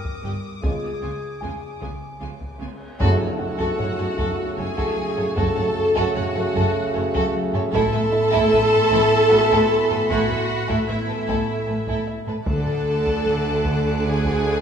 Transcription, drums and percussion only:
0.05 taiko
0.64 taiko
1.42 taiko low
1.82 taiko
2.41 taiko
3.00 taiko, tam-tam
3.20 taiko low-mid
3.60 taiko
3.80 taiko low-mid
4.19 taiko
4.78 taiko
5.18 taiko low-mid
5.37 taiko
5.57 taiko low-mid
5.97 taiko
6.17 taiko low-mid
6.56 taiko
7.15 taiko
7.55 taiko low-mid
7.74 taiko
7.94 taiko low-mid
8.33 taiko
8.53 taiko low-mid
8.92 taiko
9.51 taiko
9.91 taiko low-mid
10.10 taiko
10.30 taiko low-mid
10.70 taiko
10.89 taiko low-mid
11.28 taiko
11.88 taiko
12.27 taiko low-mid
12.46 taiko
12.66 taiko low-mid
13.06 taiko
13.25 taiko low-mid
13.65 taiko
14.24 taiko

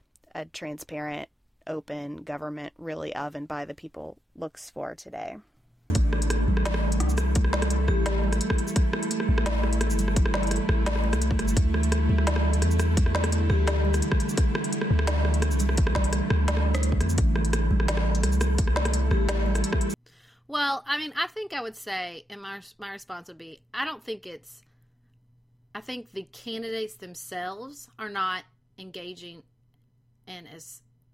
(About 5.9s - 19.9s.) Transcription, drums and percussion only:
5.95 kick, closed hi-hat
6.13 cross-stick
6.22 closed hi-hat
6.30 cross-stick, closed hi-hat
6.57 cross-stick
6.65 snare, closed hi-hat
6.74 cross-stick
6.92 closed hi-hat
7.00 cross-stick, closed hi-hat
7.09 shaker
7.18 cross-stick, closed hi-hat, shaker
7.35 kick, closed hi-hat
7.44 cross-stick
7.53 snare
7.62 cross-stick, closed hi-hat
7.70 closed hi-hat
7.88 cross-stick
8.06 cross-stick, snare, closed hi-hat
8.33 cross-stick, closed hi-hat, shaker
8.41 closed hi-hat
8.50 kick, cross-stick
8.58 closed hi-hat
8.68 shaker
8.76 kick, cross-stick, closed hi-hat
8.93 cross-stick
9.03 closed hi-hat
9.11 closed hi-hat
9.20 cross-stick
9.38 cross-stick
9.46 snare, closed hi-hat
9.63 cross-stick
9.73 closed hi-hat
9.81 cross-stick, closed hi-hat
9.90 shaker
9.99 closed hi-hat, shaker
10.08 cross-stick
10.16 kick, closed hi-hat
10.26 cross-stick
10.34 snare
10.43 closed hi-hat
10.47 closed hi-hat
10.51 cross-stick, closed hi-hat
10.56 closed hi-hat
10.69 cross-stick
10.86 snare, closed hi-hat
10.96 cross-stick
11.13 cross-stick, closed hi-hat, shaker
11.22 closed hi-hat
11.31 kick
11.39 cross-stick, closed hi-hat
11.48 shaker
11.57 kick, closed hi-hat
11.74 cross-stick
11.83 closed hi-hat
11.92 cross-stick, closed hi-hat
12.18 cross-stick
12.27 snare, closed hi-hat
12.36 cross-stick
12.53 closed hi-hat
12.62 cross-stick, closed hi-hat
12.71 shaker
12.79 cross-stick, closed hi-hat, shaker
12.97 kick, closed hi-hat
13.06 cross-stick
13.15 snare
13.24 cross-stick, closed hi-hat
13.32 closed hi-hat
13.50 cross-stick
13.67 cross-stick, snare, closed hi-hat
13.94 cross-stick, closed hi-hat, shaker
14.02 closed hi-hat
14.12 kick, cross-stick
14.20 closed hi-hat
14.29 shaker
14.37 kick, cross-stick, closed hi-hat
14.55 cross-stick
14.64 closed hi-hat
14.73 closed hi-hat
14.81 cross-stick
14.99 cross-stick
15.07 snare, closed hi-hat
15.25 cross-stick
15.34 closed hi-hat
15.42 cross-stick, closed hi-hat
15.51 shaker
15.60 closed hi-hat, shaker
15.69 cross-stick
15.77 kick, closed hi-hat
15.87 cross-stick
15.95 kick, snare
16.04 closed hi-hat
16.13 cross-stick, closed hi-hat
16.30 cross-stick
16.48 snare, closed hi-hat
16.57 cross-stick
16.75 cross-stick, closed hi-hat, shaker
16.83 closed hi-hat
16.92 kick
17.01 cross-stick, closed hi-hat
17.09 shaker
17.18 kick, closed hi-hat
17.36 cross-stick
17.45 closed hi-hat
17.53 cross-stick, closed hi-hat
17.80 cross-stick
17.88 snare, closed hi-hat
17.97 cross-stick
18.15 closed hi-hat
18.23 cross-stick, closed hi-hat
18.32 shaker
18.41 cross-stick, closed hi-hat, shaker
18.58 kick, closed hi-hat
18.67 cross-stick
18.76 snare
18.85 cross-stick, closed hi-hat
18.94 closed hi-hat
19.11 cross-stick
19.29 cross-stick, snare, closed hi-hat
19.55 cross-stick, closed hi-hat, shaker
19.64 closed hi-hat
19.73 kick, cross-stick
19.81 closed hi-hat
19.90 shaker

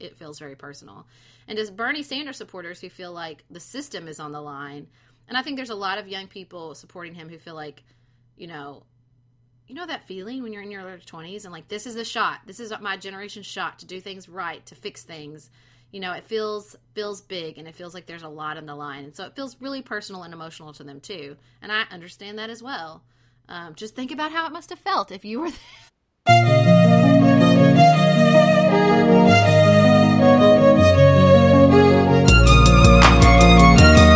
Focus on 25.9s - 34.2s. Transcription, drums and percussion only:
32.28 closed hi-hat
32.47 open hi-hat
32.66 closed hi-hat
32.84 closed hi-hat
33.03 clap, closed hi-hat
33.22 closed hi-hat
33.41 closed hi-hat
33.59 closed hi-hat
33.78 closed hi-hat
33.97 open hi-hat

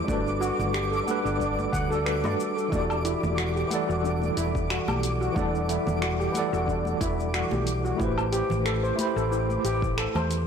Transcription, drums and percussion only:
0.08 kick, high conga, cabasa
0.27 cabasa
0.42 cabasa
0.60 high conga, low conga, cabasa
0.74 finger snap, cabasa
0.93 cabasa
1.08 high conga, cabasa
1.26 cabasa
1.40 kick, cabasa
1.59 high conga, cabasa
1.73 kick, cabasa
1.92 cabasa
2.06 finger snap, cabasa
2.24 high conga, low conga, cabasa
2.40 cabasa
2.58 cabasa
2.72 kick, high conga, cabasa
2.90 cabasa, low woodblock
3.05 closed hi-hat, cabasa
3.23 high conga, low conga, cabasa
3.38 finger snap, cabasa
3.57 cabasa
3.71 closed hi-hat, high conga, cabasa
3.90 cabasa
4.05 cabasa
4.22 high conga, cabasa
4.37 closed hi-hat, cabasa
4.55 kick, cabasa
4.70 finger snap, cabasa
4.88 high conga, low conga, cabasa, low woodblock
5.03 closed hi-hat, cabasa
5.22 cabasa
5.36 kick, high conga, cabasa
5.55 cabasa
5.69 closed hi-hat, cabasa
5.87 high conga, low conga, cabasa
6.02 finger snap, cabasa
6.21 cabasa
6.34 closed hi-hat, high conga, cabasa
6.54 cabasa
6.68 kick, cabasa
6.85 high conga, cabasa
7.01 kick, closed hi-hat, cabasa
7.20 cabasa
7.34 finger snap, cabasa
7.51 high conga, low conga, cabasa
7.67 closed hi-hat, cabasa
7.85 cabasa
7.99 kick, high conga, cabasa
8.18 cabasa, low woodblock
8.33 closed hi-hat, cabasa
8.50 high conga, low conga, cabasa
8.66 finger snap, cabasa
8.84 cabasa
8.99 closed hi-hat, high conga, cabasa
9.17 cabasa
9.32 cabasa
9.50 high conga, cabasa
9.65 closed hi-hat, cabasa
9.82 kick, cabasa
9.98 finger snap, cabasa
10.15 high conga, low conga, cabasa, low woodblock
10.31 closed hi-hat, cabasa

